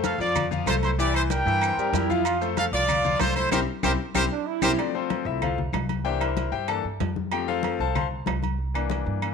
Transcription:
Already playing: F2 A3 A4 C5
0.04 A4 F5, high conga, low timbale, low agogo, maracas
0.18 F2 F3 F4 D5 F5, high conga, maracas
0.35 high conga, low conga, low agogo, claves, maracas
0.51 F3 F4 F5, high conga, low conga, maracas
0.66 C2 A3 F4 A4 C5, high conga, low timbale, low agogo, claves, maracas
0.83 E4 C5, high conga, low agogo, maracas
0.98 E3 E4 G4 D5 E5, high conga, maracas
1.14 E4 C5, high conga, low agogo, claves, maracas
1.30 G3 G4 A#4 G5, high conga, low timbale, low agogo, maracas
1.45 G2 E3 E4 E5, high conga, maracas
1.61 C4, high conga, low agogo, claves, maracas
1.77 G2 G3 G4 A#4, high conga, maracas
1.93 F2 G3 E4 G4 A#4, high conga, low timbale, low agogo, maracas
2.10 F3 F4 F5, high conga, maracas
2.25 F4, low agogo, claves, maracas
2.41 A3 A4 C5, high conga, maracas
2.57 A4 F5, high conga, low timbale, low agogo, maracas
2.72 C2 F3 F4 D5 F5, high conga, maracas
2.89 high conga, low conga, low agogo, claves, maracas
3.05 F3 F4 F5, high conga, low conga, maracas
3.20 C2 A3 F4 A4 C5, high conga, low timbale, low agogo, claves, maracas
3.36 E4 C5, high conga, low agogo, maracas
3.51 C2 C4 E4 G4 A#4 C5, high conga, high timbale, claves, maracas
3.83 C2 C4 E4 G4 A#4 C5, high conga, high timbale, claves, maracas
4.14 C2 C4 E4 G4 A#4 C5, high conga, high timbale, claves, maracas
4.31 D4
4.46 E4
4.62 C2 C4 E4 G4 A#4 C5, high conga, high timbale, claves, maracas
4.78 F3 A3 C4 D4 D5, high conga, low agogo, claves
4.94 C4 F4 A4 C5, high conga
5.10 high conga, low timbale, low agogo
5.25 C2 F3 A3 C4 E4 E5, high conga
5.42 F4 A4 C5 F5, high conga, low conga, low agogo, claves
5.58 high conga, low conga
5.73 C2, high conga, low timbale, low agogo, claves
5.89 high conga, low agogo
6.04 E3 A#3 D4 G4 C5 E5 G5, high conga
6.21 E4 A#4 C5 E5, high conga, low agogo, claves
6.37 high conga, low timbale, low agogo
6.52 G2 G4 C5 E5 G5, high conga
6.68 E3 A#3 D4 A4 A5, high conga, low agogo, claves
6.84 G2, high conga
7.00 F2, high conga, low timbale, low agogo
7.16 high conga
7.32 F3 A3 C4 G4 G5, high conga, low agogo, claves
7.48 F4 A4 C5 F5, high conga
7.63 high conga, low timbale, low agogo
7.79 C2 A4 C5 F5 A5, high conga
7.95 C5 F5 A5 C6, high conga, low conga, low agogo, claves
8.11 high conga
8.26 C2, high conga, low timbale, low agogo, claves
8.43 high conga, low agogo
8.58 high conga
8.74 E3 A#3 D4, high conga, low agogo, claves
8.90 high conga, low timbale, low agogo
9.06 G2, high conga
9.22 E3 A#3 D4, high conga, low agogo, claves

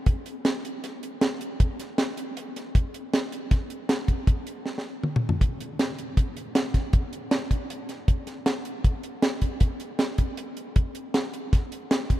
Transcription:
0.06 kick, closed hi-hat
0.26 closed hi-hat
0.45 snare, closed hi-hat
0.65 closed hi-hat
0.84 snare, closed hi-hat
1.03 closed hi-hat
1.21 snare, closed hi-hat
1.41 closed hi-hat
1.60 kick, closed hi-hat
1.80 snare, closed hi-hat
1.98 snare, closed hi-hat
2.17 closed hi-hat
2.37 closed hi-hat
2.56 snare, closed hi-hat
2.75 kick, closed hi-hat
2.94 closed hi-hat
3.14 snare, closed hi-hat
3.32 closed hi-hat
3.51 kick, snare, closed hi-hat
3.70 closed hi-hat
3.89 snare, closed hi-hat
4.08 kick, closed hi-hat
4.27 kick, closed hi-hat
4.47 closed hi-hat
4.66 snare
4.78 snare
5.03 mid tom
5.16 mid tom
5.29 floor tom
5.41 kick, closed hi-hat
5.61 closed hi-hat
5.79 snare, closed hi-hat
5.98 closed hi-hat
6.17 kick, closed hi-hat
6.37 closed hi-hat
6.55 snare, closed hi-hat
6.74 kick, snare, closed hi-hat
6.93 kick, closed hi-hat
7.13 closed hi-hat
7.31 snare, closed hi-hat
7.51 kick, closed hi-hat
7.70 closed hi-hat
7.89 snare, closed hi-hat
8.08 kick, closed hi-hat
8.27 snare, closed hi-hat
8.46 snare, closed hi-hat
8.65 closed hi-hat
8.84 kick, closed hi-hat
9.03 closed hi-hat
9.22 snare, closed hi-hat
9.42 kick, closed hi-hat
9.60 kick, closed hi-hat
9.80 closed hi-hat
9.99 snare, closed hi-hat
10.18 kick, closed hi-hat
10.37 closed hi-hat
10.57 closed hi-hat
10.76 kick, closed hi-hat
10.95 closed hi-hat
11.14 snare, closed hi-hat
11.34 closed hi-hat
11.53 kick, snare, closed hi-hat
11.72 closed hi-hat
11.91 snare, closed hi-hat
12.10 kick, closed hi-hat

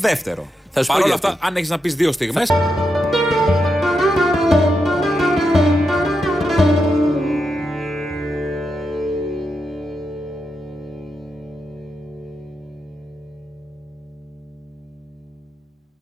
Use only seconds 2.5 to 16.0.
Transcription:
Already playing: D2 A2 D3 A4
2.77 D5, tabla tin, tabla ge
2.88 D3
2.95 D5, tabla na
3.04 tabla ke
3.13 A#4, tabla te
3.22 tabla te
3.31 A4, tabla ke
3.39 D3, tabla te
3.47 D5, tabla tin, tabla ge
3.64 D5, tabla na
3.82 F4, tabla na
3.90 D2
3.98 G4, tabla te
4.16 F4, tabla ke
4.33 E4, tabla ke
4.41 A2
4.51 D4, tabla na, tabla ge
4.69 D5
4.85 F4, tabla na
4.93 D3
5.02 G4, tabla te
5.19 F4, tabla ke
5.36 E4, tabla ke
5.43 D3
5.55 D4, tabla na, tabla ge
5.72 D5
5.88 F4, tabla na
5.95 D2
6.05 G4, tabla te
6.23 F4, tabla ke
6.40 E4, tabla ke
6.45 A2 F4
6.49 E4
6.56 A2 D4, tabla na, tabla ge
7.07 D3 C#4
7.22 C4
7.58 D3
8.09 D2

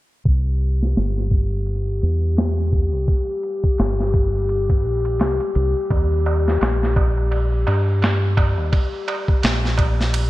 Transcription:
0.25 C2 G4, kick, ride
0.61 ride
0.83 snare
0.96 G1, snare, ride
1.18 snare
1.31 kick, ride
1.66 ride
2.02 E2, ride
2.37 snare, ride
2.72 kick, ride
2.94 C2
3.08 kick, ride
3.43 ride
3.64 kick
3.78 G1, snare, ride
4.00 snare
4.14 kick, ride
4.49 ride
4.70 kick, ride
4.85 A#1
5.05 ride
5.19 C2, snare, ride
5.40 ride
5.55 C2, ride
5.90 D#2, kick, ride, darbuka tek
6.12 darbuka tek
6.26 ride, darbuka tek
6.47 snare, darbuka tek
6.61 A#1, snare, ride, darbuka tek
6.81 snare, darbuka tek
6.96 kick, ride, darbuka tek
7.17 darbuka tek
7.31 ride, darbuka tek
7.52 darbuka tek
7.67 G2, ride, darbuka tek
7.87 darbuka tek
8.02 snare, ride, darbuka tek
8.22 darbuka tek
8.37 kick, ride, darbuka tek
8.58 D#2, darbuka tek
8.72 kick, ride, darbuka tek
8.93 darbuka tek
9.08 ride, darbuka tek
9.28 kick, darbuka tek
9.43 A#1, snare, ride, darbuka tek
9.64 snare, darbuka tek
9.78 kick, ride, darbuka tek
9.99 snare, darbuka tek
10.13 ride, darbuka tek

